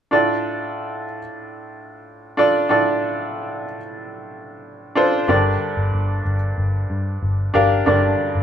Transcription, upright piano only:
0.11 1.05 A2 soft
0.11 1.18 D4 medium
0.11 1.19 F4 medium
0.11 1.19 A4 medium
0.11 1.19 D5 medium
2.37 2.64 D4 medium
2.37 2.65 F4 medium
2.37 2.65 A4 medium
2.37 2.65 D5 medium
2.69 3.63 A2 medium
2.69 3.76 D4 medium
2.69 3.77 F4 medium
2.69 3.77 A4 medium
2.69 3.77 D5 medium
4.95 5.23 D4 medium
4.95 5.23 F4 medium
4.95 5.23 A4 medium
4.95 5.24 C5 medium
5.28 6.22 G2 medium
5.28 6.22 D3 medium
5.28 6.35 D4 medium
5.28 6.35 G4 medium
5.28 6.36 A#4 medium
5.28 6.36 D5 medium
7.54 7.81 D4 medium
7.54 7.81 G4 medium
7.54 7.81 A#4 medium
7.54 7.82 F5 medium
7.86 8.42 G2 medium
7.86 8.42 D3 medium
7.86 8.42 D4 medium
7.86 8.42 G4 medium
7.86 8.42 A#4 medium
7.86 8.42 D5 medium

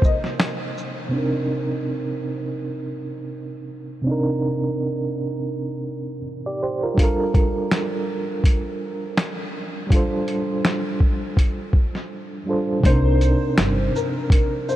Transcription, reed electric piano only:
0.00 1.07 C3 medium
0.00 1.09 A#3 medium
0.00 1.08 C4 medium
0.00 1.10 D#4 medium
0.00 1.14 A4 medium
0.00 1.15 A#4 medium
1.09 3.99 C3 medium
1.09 4.01 C4 medium
1.13 4.02 D4 medium
1.13 4.03 D#4 medium
1.18 4.04 A#4 medium
4.02 6.19 C3 medium
4.02 6.20 C4 medium
4.07 6.21 D4 medium
4.07 6.23 D#4 medium
4.11 6.24 A#4 medium
6.46 6.61 G4 soft
6.46 6.61 D5 medium
6.63 6.82 G4 medium
6.63 6.82 C5 medium
6.83 6.98 F4 soft
6.83 7.02 A#4 medium
6.94 9.85 G3 medium
6.94 9.86 D4 medium
6.99 9.87 F4 medium
6.99 9.88 A4 medium
7.04 9.89 A#4 medium
9.87 12.41 G3 medium
9.87 12.42 D4 medium
9.91 12.43 F4 medium
9.91 12.44 A4 medium
9.96 12.45 C5 medium
12.46 12.83 G3 medium
12.46 12.83 D4 soft
12.46 12.84 F4 soft
12.46 12.85 A4 medium
12.50 12.85 C5 medium
12.80 14.76 C3 medium
12.80 14.76 C4 medium
12.85 14.76 D4 medium
12.85 14.76 D#4 medium
12.89 14.76 A#4 medium

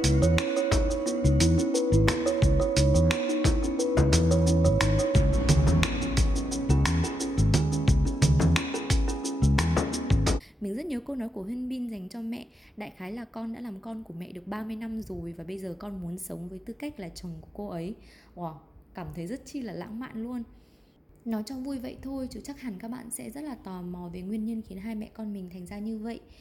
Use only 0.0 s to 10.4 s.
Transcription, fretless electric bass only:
0.03 0.19 C#2 medium
0.22 0.35 E2 loud
1.24 1.37 C#2 medium
1.40 1.55 E2 loud
1.92 2.05 G#1 loud
2.42 2.57 C#2 medium
2.76 2.91 C#2 medium
2.94 3.08 E2 medium
3.97 4.10 C#2 medium
4.13 4.66 E2 loud
4.65 4.78 G#1 medium
4.81 4.96 G#1 medium
5.15 5.30 C#2 loud
5.49 5.64 C#2 medium
5.67 5.81 E2 loud
6.69 6.83 C#2 medium
6.85 7.00 E2 medium
7.37 7.51 G#1 loud
7.88 8.03 C#2 loud
8.21 8.37 C#2 medium
8.39 8.53 E2 medium
9.42 9.55 C#2 medium
9.58 9.73 E2 loud
10.10 10.24 G#1 loud

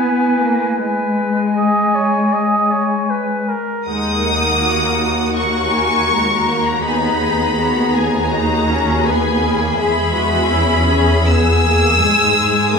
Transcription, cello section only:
0.00 0.41 B3 medium
0.41 0.80 A#3 medium
0.79 3.49 G#3 soft
3.86 6.79 D#2 soft
6.83 9.74 D#2 soft
9.79 12.01 E2 soft
12.01 12.74 G#2 soft
12.74 12.78 F#2 soft

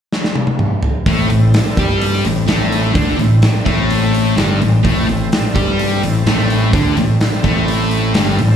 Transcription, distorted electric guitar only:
1.07 1.28 A2 medium
1.07 1.30 A3 loud
1.29 1.49 A2 medium
1.78 2.24 G3 medium
1.78 2.25 G4 medium
2.24 2.43 A2 medium
2.47 2.94 A2 medium
2.47 2.94 A3 loud
2.95 3.18 D3 medium
2.95 3.18 D4 loud
3.18 3.38 A2 medium
3.65 4.36 A2 medium
3.65 4.36 A3 loud
4.36 4.59 G2 medium
4.36 4.60 G3 medium
4.59 4.79 A2 medium
4.83 5.06 A2 loud
4.83 5.07 A3 loud
5.07 5.27 A2 medium
5.54 6.01 G3 medium
5.54 6.02 G4 medium
6.03 6.22 A2 medium
6.26 6.72 A2 medium
6.26 6.73 A3 loud
6.73 6.96 D3 loud
6.73 6.96 D4 loud
6.97 7.16 A2 medium
7.43 8.14 A2 medium
7.43 8.14 A3 loud
8.14 8.37 G2 medium
8.14 8.38 G3 medium
8.38 8.56 A2 medium

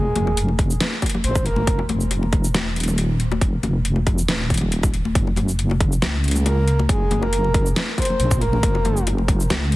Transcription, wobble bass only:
0.00 0.79 F1 loud
1.24 1.66 G#1 loud
1.67 2.53 F1 loud
2.54 3.40 D#1 loud
3.41 4.27 F1 medium
4.28 5.14 D#1 loud
5.15 6.01 F#1 medium
6.02 6.88 C#2 loud
6.89 7.75 F#1 loud
8.19 8.61 A#1 loud
8.63 9.48 F#1 loud
9.50 9.76 C#2 loud

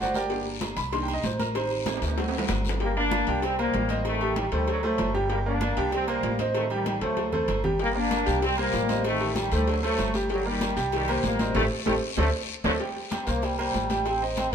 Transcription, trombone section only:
2.82 2.96 G3 medium
2.82 2.96 A#3 loud
2.97 3.40 A#3 medium
2.97 3.40 D4 loud
3.44 3.59 G3 medium
3.44 3.59 C4 loud
3.59 4.03 G3 medium
3.59 4.02 A#3 loud
4.06 4.35 D#3 medium
4.06 4.34 A3 loud
4.38 4.45 D#3 medium
4.38 4.44 G3 medium
4.53 4.67 D#3 medium
4.53 4.67 G3 medium
4.69 4.83 D3 medium
4.69 4.83 F#3 loud
4.85 5.15 F#3 medium
4.85 5.15 A3 medium
5.31 5.38 G3 medium
5.31 5.38 A#3 medium
5.46 5.90 A#3 medium
5.46 5.90 D4 loud
5.94 6.08 G3 medium
5.94 6.08 C4 loud
6.09 6.40 G3 medium
6.09 6.40 A#3 medium
6.56 6.63 D#3 medium
6.56 6.63 A3 medium
6.72 7.00 D#3 medium
6.72 7.00 G3 medium
7.04 7.36 F#3 medium
7.04 7.36 A3 medium
7.81 7.95 G3 medium
7.81 7.95 A#3 loud
7.96 8.43 A#3 medium
7.96 8.43 D4 loud
8.43 8.58 G3 medium
8.43 8.57 C4 loud
8.59 9.03 G3 medium
8.59 9.02 A#3 loud
9.06 9.35 D#3 medium
9.06 9.34 A3 loud
9.37 9.52 D#3 medium
9.37 9.52 G3 medium
9.53 9.67 D#3 medium
9.53 9.67 G3 loud
9.68 9.83 D3 medium
9.68 9.82 F#3 loud
9.84 10.13 F#3 medium
9.84 10.13 A3 medium
10.31 10.46 D3 medium
10.31 10.45 F#3 medium
10.47 10.76 D#3 medium
10.47 10.76 G3 loud
10.95 11.23 D#3 medium
10.95 11.23 G3 loud
11.26 11.54 G3 medium
11.26 11.54 A#3 loud
11.56 11.63 D#3 loud
11.56 11.63 G3 medium
11.56 11.63 A3 loud
11.87 11.95 D#3 loud
11.87 11.95 G3 loud
11.87 11.95 A3 medium
12.18 12.26 D3 loud
12.18 12.26 F#3 medium
12.18 12.26 A3 loud
12.64 12.72 D3 loud
12.64 12.72 F#3 loud
12.64 12.72 A3 loud

